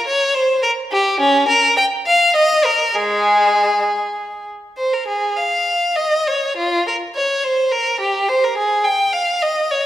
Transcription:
0.07 0.34 C#5 medium
0.34 0.62 C5 medium
0.63 0.71 A#4 medium
0.92 1.19 G4 medium
1.20 1.47 C#4 medium
1.48 1.76 A#4 medium
1.77 1.85 G5 medium
2.06 2.35 F5 medium
2.36 2.65 D#5 medium
2.65 2.95 A#4 medium
2.95 3.82 G#3 medium
2.95 4.47 G#4 medium
4.77 4.91 C5 medium
4.93 5.08 A#4 soft
5.07 5.36 G#4 medium
5.36 5.95 F5 medium
5.96 6.26 D#5 medium
6.27 6.57 C#5 medium
6.56 6.86 F4 medium
6.87 6.95 A#4 medium
7.15 7.43 C#5 medium
7.44 7.72 C5 medium
7.72 8.00 A#4 medium
8.00 8.28 G4 medium
8.29 8.43 C5 medium
8.44 8.58 A#4 medium
8.57 8.85 G#4 medium
8.84 9.13 G5 medium
9.13 9.42 F5 medium
9.42 9.72 D#5 medium
9.71 9.86 C#5 medium

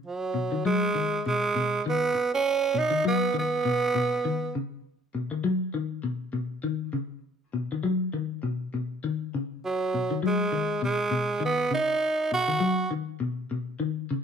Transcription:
0.06 0.62 F#3 medium
0.34 0.48 B2 medium
0.52 0.63 D#3 medium
0.65 0.89 F#3 medium
0.65 1.22 G#3 loud
0.95 1.19 D#3 medium
1.26 1.50 B2 medium
1.26 1.83 G#3 loud
1.55 1.79 B2 medium
1.86 2.10 D#3 medium
1.86 2.31 B3 loud
2.15 muted clean electric guitar stroke medium
2.34 2.80 C#4 loud
2.74 2.88 B2 medium
2.78 3.07 D#4 loud
2.90 3.02 D#3 medium
3.05 3.29 F#3 loud
3.05 3.35 B3 loud
3.34 3.58 D#3 medium
3.39 4.53 B3 loud
3.65 3.89 B2 medium
3.95 4.19 B2 medium
4.25 4.49 D#3 medium
4.55 4.79 C#3 medium
5.15 5.28 B2 medium
5.31 5.42 D#3 medium
5.44 5.68 F#3 loud
5.74 5.98 D#3 medium
6.03 6.28 B2 medium
6.33 6.58 B2 medium
6.63 6.88 D#3 medium
6.93 7.18 C#3 medium
7.53 7.67 B2 medium
7.72 7.82 D#3 medium
7.83 8.08 F#3 medium
8.13 8.38 D#3 medium
8.43 8.67 B2 medium
8.74 8.98 B2 medium
9.04 9.28 D#3 medium
9.34 9.58 C#3 medium
9.65 10.21 F#3 medium
9.94 10.07 B2 medium
10.11 10.21 D#3 medium
10.23 10.47 F#3 medium
10.23 10.81 G#3 medium
10.52 10.77 D#3 medium
10.82 11.06 B2 medium
10.82 11.40 G#3 loud
11.11 11.36 B2 medium
11.40 11.65 D#3 medium
11.45 11.72 B3 loud
11.71 11.96 C#3 medium
11.71 12.30 D#4 loud
12.32 12.45 B2 medium
12.32 12.89 F#4 loud
12.48 12.59 D#3 medium
12.60 12.85 F#3 loud
12.91 13.15 D#3 medium
13.20 13.45 B2 medium
13.51 13.75 B2 medium
13.80 14.04 D#3 medium
14.11 14.24 C#3 medium

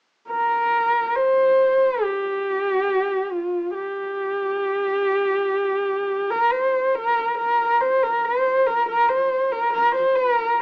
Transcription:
0.29 1.17 A#4 medium
1.15 2.05 C5 medium
2.03 3.32 G4 medium
3.31 3.73 F4 medium
3.74 6.32 G4 medium
6.30 6.54 A#4 medium
6.52 6.96 C5 medium
6.95 7.37 A#4 medium
7.38 7.82 A#4 medium
7.81 8.05 C5 medium
8.03 8.26 A#4 medium
8.25 8.68 C5 medium
8.67 8.88 A#4 medium
8.89 9.11 A#4 medium
9.09 9.53 C5 medium
9.52 9.72 A#4 medium
9.73 9.93 A#4 medium
9.95 10.17 C5 medium
10.16 10.61 A#4 medium

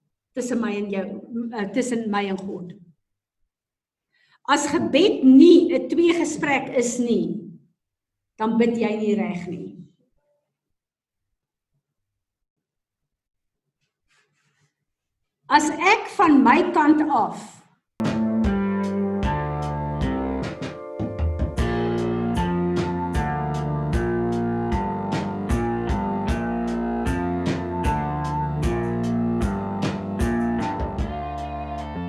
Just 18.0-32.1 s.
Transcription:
18.00 18.40 A2 medium
18.00 18.43 A3 medium
18.00 21.55 D4 medium
18.00 30.95 F4 soft
18.00 21.55 A4 medium
18.00 21.54 C5 medium
18.00 21.55 D5 medium
18.04 snare loud
18.04 closed hi-hat medium
18.44 19.19 G2 medium
18.44 19.22 G3 medium
18.44 kick loud
18.44 closed hi-hat medium
18.83 closed hi-hat medium
19.23 19.97 D2 medium
19.23 20.01 D3 medium
19.23 kick medium
19.23 closed hi-hat medium
19.62 closed hi-hat medium
20.01 20.38 C2 medium
20.01 20.40 C3 medium
20.01 kick medium
20.01 closed hi-hat medium
20.42 snare medium
20.61 snare medium
21.00 mid tom medium
21.19 mid tom medium
21.39 floor tom medium
21.56 22.32 A#1 medium
21.56 22.35 A#2 medium
21.56 30.94 F3 medium
21.56 30.95 A#3 medium
21.56 30.94 A#4 medium
21.56 26.24 F5 medium
21.56 kick loud
21.56 closed hi-hat medium
21.56 crash medium
21.56 shaker medium
21.98 closed hi-hat medium
22.35 23.11 F2 medium
22.35 23.14 F3 medium
22.35 kick medium
22.35 closed hi-hat medium
22.35 shaker medium
22.76 snare loud
22.76 closed hi-hat medium
23.14 23.89 D2 medium
23.14 23.92 D3 loud
23.14 kick loud
23.14 closed hi-hat medium
23.14 shaker medium
23.54 closed hi-hat medium
23.54 shaker soft
23.93 24.67 A#1 medium
23.93 24.70 A#2 medium
23.93 kick loud
23.93 closed hi-hat medium
23.93 shaker medium
24.32 closed hi-hat medium
24.72 25.46 G1 medium
24.72 25.49 G2 medium
24.72 kick medium
24.72 closed hi-hat medium
25.12 snare loud
25.12 closed hi-hat medium
25.49 25.86 A#1 loud
25.49 25.87 A#2 medium
25.49 kick loud
25.49 closed hi-hat medium
25.49 shaker medium
25.87 26.25 G1 medium
25.87 26.26 G2 medium
25.87 kick medium
25.87 closed hi-hat medium
25.87 shaker soft
26.27 27.03 A#1 medium
26.27 27.05 A#2 medium
26.27 30.94 E5 medium
26.27 kick medium
26.27 closed hi-hat medium
26.27 shaker medium
26.67 closed hi-hat medium
27.06 27.81 F2 loud
27.06 27.83 F3 medium
27.06 kick medium
27.06 closed hi-hat medium
27.06 shaker medium
27.46 snare loud
27.46 closed hi-hat medium
27.84 28.60 D2 loud
27.84 28.62 D3 medium
27.84 kick loud
27.84 closed hi-hat medium
27.84 shaker medium
28.24 closed hi-hat medium
28.24 shaker soft
28.63 29.38 A#1 medium
28.63 29.40 A#2 medium
28.63 kick medium
28.63 closed hi-hat medium
28.63 shaker medium
28.83 shaker soft
29.04 closed hi-hat medium
29.41 30.16 G1 medium
29.41 30.19 G2 medium
29.41 kick medium
29.41 closed hi-hat medium
29.41 shaker medium
29.82 snare loud
29.82 closed hi-hat medium
30.19 30.57 A#1 loud
30.19 30.58 A#2 medium
30.19 kick loud
30.19 closed hi-hat medium
30.19 shaker loud
30.40 shaker soft
30.58 30.95 G1 medium
30.58 30.97 G2 medium
30.58 snare medium
30.58 shaker soft
30.80 floor tom medium
30.98 31.93 D2 medium
30.98 31.81 F4 medium
30.98 kick loud
30.98 closed hi-hat medium
31.38 closed hi-hat soft
31.78 32.08 A4 medium
31.78 closed hi-hat soft
31.96 32.08 F2 medium

